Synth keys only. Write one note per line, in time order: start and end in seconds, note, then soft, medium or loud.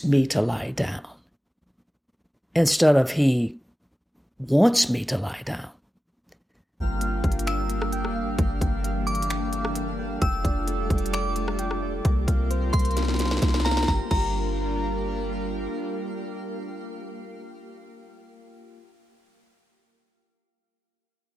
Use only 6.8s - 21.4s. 6.80 7.45 F5 medium
6.80 7.91 G5 loud
7.01 7.68 A#3 medium
7.46 8.14 F5 loud
7.69 8.37 A#3 medium
7.93 8.60 G5 loud
8.16 8.83 F5 medium
8.38 9.05 A#3 loud
8.61 9.29 G5 medium
8.84 10.22 F5 loud
9.06 9.75 A#3 medium
9.30 9.98 G5 loud
9.76 10.22 A#3 medium
9.99 10.21 G5 medium
10.22 11.58 G5 loud
10.44 11.12 D5 medium
10.68 11.35 A3 medium
11.13 11.81 D5 loud
11.37 12.05 A3 medium
11.59 12.05 G5 loud
11.82 12.05 D5 medium
12.06 12.73 A#3 loud
12.27 12.95 F5 loud
12.50 13.88 C5 medium
12.74 13.41 A#3 medium
12.96 13.64 F5 loud
13.43 13.81 A#3 medium
13.66 13.88 F5 medium
13.82 13.98 A#3 medium
13.88 14.01 F4 medium
13.94 14.04 G4 medium
14.05 18.78 A#3 medium
14.11 18.84 F4 medium
14.17 18.90 G4 loud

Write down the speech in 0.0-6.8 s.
me to lie down instead of He wants me to lie down?